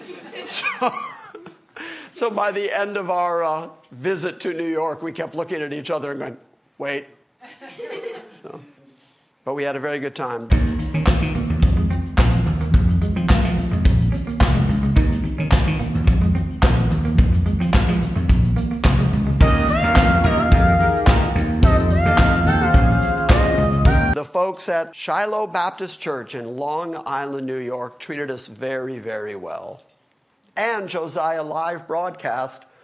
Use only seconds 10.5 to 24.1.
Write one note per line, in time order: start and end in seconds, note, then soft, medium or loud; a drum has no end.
10.51 10.73 D#2 loud
10.51 10.64 D#4 medium
10.51 kick loud
10.51 closed hi-hat medium
10.51 muted conga soft
10.67 closed hi-hat medium
10.79 muted clean electric guitar stroke soft
10.79 closed hi-hat medium
10.79 high conga medium
10.94 11.04 D#3 medium
10.94 11.05 C#4 medium
10.94 closed hi-hat soft
11.07 kick loud
11.07 snare loud
11.07 clap medium
11.07 muted conga soft
11.22 11.32 D#3 loud
11.22 closed hi-hat medium
11.35 11.47 A#3 medium
11.35 closed hi-hat medium
11.35 muted conga soft
11.35 high conga medium
11.35 low conga medium
11.49 11.60 D#2 medium
11.49 closed hi-hat medium
11.49 low conga medium
11.62 11.84 F2 loud
11.62 muted clean electric guitar stroke soft
11.62 kick loud
11.62 closed hi-hat medium
11.62 high conga medium
11.77 11.88 G#3 medium
11.77 closed hi-hat soft
11.90 12.03 C4 medium
11.90 closed hi-hat medium
11.90 high conga medium
12.05 closed hi-hat soft
12.18 12.39 A#1 medium
12.18 12.31 C4 medium
12.18 kick loud
12.18 snare loud
12.18 clap medium
12.18 muted conga soft
12.33 closed hi-hat soft
12.33 high conga medium
12.46 12.67 D#2 medium
12.46 muted clean electric guitar stroke soft
12.46 closed hi-hat medium
12.46 muted conga soft
12.46 low conga medium
12.61 12.72 A#3 medium
12.61 closed hi-hat medium
12.74 12.95 F2 medium
12.74 kick loud
12.74 closed hi-hat medium
12.89 muted clean electric guitar stroke soft
12.89 closed hi-hat medium
13.01 13.14 G#3 medium
13.01 closed hi-hat medium
13.01 muted conga soft
13.01 high conga medium
13.16 13.26 F3 medium
13.16 13.27 C4 medium
13.16 closed hi-hat soft
13.29 kick loud
13.29 snare loud
13.29 clap medium
13.29 muted conga soft
13.44 13.54 F3 loud
13.44 13.55 A3 medium
13.44 closed hi-hat medium
13.57 muted clean electric guitar stroke soft
13.57 closed hi-hat medium
13.57 muted conga soft
13.57 high conga medium
13.57 low conga medium
13.72 13.82 F2 medium
13.72 13.83 G#3 medium
13.72 closed hi-hat medium
13.72 low conga medium
13.85 14.06 A#1 loud
13.85 muted clean electric guitar stroke soft
13.85 kick loud
13.85 closed hi-hat medium
13.85 muted conga soft
13.85 high conga medium
14.00 closed hi-hat soft
14.12 14.25 C#4 medium
14.12 closed hi-hat medium
14.12 muted conga soft
14.12 high conga medium
14.27 14.38 A#3 medium
14.27 closed hi-hat soft
14.41 14.62 F1 medium
14.41 kick loud
14.41 snare loud
14.41 clap medium
14.55 14.66 G#3 medium
14.55 closed hi-hat soft
14.55 high conga medium
14.68 14.90 C#2 medium
14.68 muted clean electric guitar stroke soft
14.68 closed hi-hat medium
14.68 muted conga soft
14.68 low conga medium
14.83 14.94 G#3 medium
14.83 closed hi-hat soft
14.96 15.18 D#2 loud
14.96 15.08 D#4 medium
14.96 kick loud
14.96 closed hi-hat medium
15.12 closed hi-hat medium
15.24 muted clean electric guitar stroke soft
15.24 closed hi-hat medium
15.24 muted conga soft
15.24 high conga medium
15.38 15.49 D#3 medium
15.38 15.49 C#4 medium
15.38 closed hi-hat soft
15.52 muted slap bass stroke soft
15.52 kick loud
15.52 snare loud
15.52 clap medium
15.52 muted conga soft
15.67 15.77 D#3 medium
15.67 closed hi-hat medium
15.79 15.92 A#3 medium
15.79 closed hi-hat medium
15.79 muted conga soft
15.79 high conga medium
15.79 low conga medium
15.94 16.05 D#2 medium
15.94 closed hi-hat medium
15.94 low conga medium
16.07 16.28 F2 loud
16.07 muted clean electric guitar stroke soft
16.07 kick loud
16.07 closed hi-hat medium
16.07 muted conga soft
16.07 high conga medium
16.22 16.33 G#3 medium
16.22 closed hi-hat soft
16.34 16.47 C4 medium
16.34 closed hi-hat medium
16.34 muted conga soft
16.34 high conga medium
16.50 closed hi-hat soft
16.63 16.84 A#1 medium
16.63 16.75 C4 medium
16.63 kick loud
16.63 snare loud
16.63 clap medium
16.78 closed hi-hat soft
16.78 high conga medium
16.90 17.12 D#2 medium
16.90 muted clean electric guitar stroke soft
16.90 closed hi-hat medium
16.90 muted conga soft
16.90 low conga medium
17.05 17.16 A#3 medium
17.05 closed hi-hat soft
17.18 17.39 F2 medium
17.18 kick loud
17.18 closed hi-hat medium
17.18 muted conga soft
17.33 muted clean electric guitar stroke soft
17.33 closed hi-hat medium
17.46 17.58 G#3 medium
17.46 closed hi-hat medium
17.46 high conga medium
17.60 17.71 F3 medium
17.60 17.71 C4 medium
17.60 closed hi-hat soft
17.73 kick loud
17.73 snare loud
17.73 clap medium
17.73 muted conga soft
17.73 high conga soft
17.88 17.98 F3 loud
17.88 17.99 G#3 medium
17.88 closed hi-hat medium
18.01 muted clean electric guitar stroke soft
18.01 closed hi-hat medium
18.01 muted conga soft
18.01 high conga medium
18.01 low conga medium
18.16 18.26 F2 medium
18.16 18.27 A3 medium
18.16 closed hi-hat medium
18.16 low conga medium
18.29 18.51 A#1 loud
18.29 muted clean electric guitar stroke soft
18.29 kick loud
18.29 closed hi-hat medium
18.29 muted conga soft
18.29 high conga medium
18.44 closed hi-hat soft
18.56 18.69 A#3 medium
18.56 closed hi-hat medium
18.56 muted conga soft
18.56 high conga medium
18.71 18.82 A#3 medium
18.71 closed hi-hat soft
18.85 19.06 F1 medium
18.85 kick loud
18.85 snare loud
18.85 clap medium
18.99 19.10 G#3 medium
18.99 closed hi-hat soft
18.99 high conga medium
19.12 19.34 C#2 medium
19.12 muted clean electric guitar stroke soft
19.12 closed hi-hat medium
19.12 low conga medium
19.27 19.38 G#3 medium
19.27 closed hi-hat soft
19.40 19.73 D#2 loud
19.40 19.64 C#4 medium
19.40 19.53 F4 medium
19.40 19.64 F4 medium
19.40 19.53 G4 medium
19.40 19.64 G4 medium
19.40 19.53 A#4 loud
19.40 19.65 A#4 medium
19.40 19.67 D#5 loud
19.40 kick loud
19.40 crash loud
19.40 muted conga soft
19.56 closed hi-hat medium
19.68 20.27 F5 loud
19.68 closed hi-hat medium
19.68 muted conga soft
19.68 high conga medium
19.83 19.93 D#2 medium
19.83 20.38 C#4 medium
19.83 20.38 F4 medium
19.83 20.38 G4 medium
19.83 20.38 A#4 medium
19.83 closed hi-hat medium
19.95 20.18 F2 loud
19.95 kick loud
19.95 snare loud
19.95 clap loud
19.95 muted conga soft
19.95 high conga medium
20.11 closed hi-hat medium
20.24 20.45 D#2 medium
20.24 20.42 F4 medium
20.24 20.42 G4 loud
20.24 20.42 A#4 loud
20.24 20.41 D#5 loud
20.24 closed hi-hat medium
20.24 high conga medium
20.24 low conga medium
20.39 21.35 F5 loud
20.39 closed hi-hat medium
20.39 low conga medium
20.51 20.73 F2 medium
20.51 20.74 D#4 medium
20.51 20.74 G4 medium
20.51 20.75 G#4 medium
20.51 20.75 A#4 medium
20.51 kick loud
20.51 closed hi-hat medium
20.51 muted conga soft
20.51 high conga medium
20.67 closed hi-hat medium
20.79 21.27 D#4 medium
20.79 21.27 G4 medium
20.79 21.27 G#4 medium
20.79 21.27 A#4 medium
20.79 closed hi-hat medium
20.79 muted conga soft
20.79 high conga medium
20.95 closed hi-hat soft
21.07 kick loud
21.07 snare loud
21.07 clap loud
21.22 closed hi-hat soft
21.22 high conga medium
21.35 21.63 D#2 loud
21.35 closed hi-hat medium
21.35 muted conga soft
21.35 low conga medium
21.50 closed hi-hat medium
21.63 21.95 F2 loud
21.63 21.76 C4 medium
21.63 21.87 D#4 medium
21.63 21.76 D#4 medium
21.63 21.87 G4 medium
21.63 21.87 A4 medium
21.63 21.76 A4 loud
21.63 21.87 C5 medium
21.63 21.76 D#5 medium
21.63 kick loud
21.63 closed hi-hat medium
21.63 muted conga soft
21.78 closed hi-hat medium
21.90 22.49 F5 loud
21.90 closed hi-hat medium
21.90 high conga medium
22.05 22.19 D#2 medium
22.05 22.36 D#4 medium
22.05 22.37 G4 medium
22.05 22.37 A4 medium
22.05 22.37 D#5 medium
22.05 closed hi-hat medium
22.18 22.46 F2 medium
22.18 kick loud
22.18 snare loud
22.18 clap loud
22.18 high conga medium
22.33 closed hi-hat medium
22.46 22.67 D#2 loud
22.46 22.64 C4 loud
22.46 22.64 D#4 medium
22.46 22.64 A4 loud
22.46 22.63 G5 loud
22.46 closed hi-hat medium
22.46 muted conga soft
22.46 high conga medium
22.46 low conga medium
22.60 22.74 D#4 medium
22.60 22.74 G4 medium
22.60 22.74 A4 medium
22.60 22.73 C5 medium
22.60 23.30 F5 loud
22.60 closed hi-hat medium
22.60 low conga medium
22.73 22.95 A#1 loud
22.73 23.63 C#4 medium
22.73 23.63 F4 medium
22.73 23.63 G#4 medium
22.73 23.63 C5 medium
22.73 kick loud
22.73 closed hi-hat medium
22.73 muted conga soft
22.73 high conga medium
22.89 closed hi-hat medium
23.01 closed hi-hat medium
23.01 muted conga soft
23.01 high conga medium
23.17 closed hi-hat soft
23.29 23.82 D#5 loud
23.29 kick loud
23.29 snare loud
23.29 clap loud
23.29 muted conga soft
23.44 closed hi-hat soft
23.44 high conga medium
23.58 23.85 C#2 medium
23.58 closed hi-hat medium
23.58 muted conga soft
23.58 low conga medium
23.72 closed hi-hat medium
23.85 24.14 D#2 loud
23.85 24.09 C#4 medium
23.85 23.97 F4 medium
23.85 24.09 F4 medium
23.85 23.97 G4 medium
23.85 24.09 G4 medium
23.85 23.97 A#4 loud
23.85 24.09 A#4 medium
23.85 24.14 G5 loud
23.85 kick loud
23.85 closed hi-hat medium
24.00 closed hi-hat medium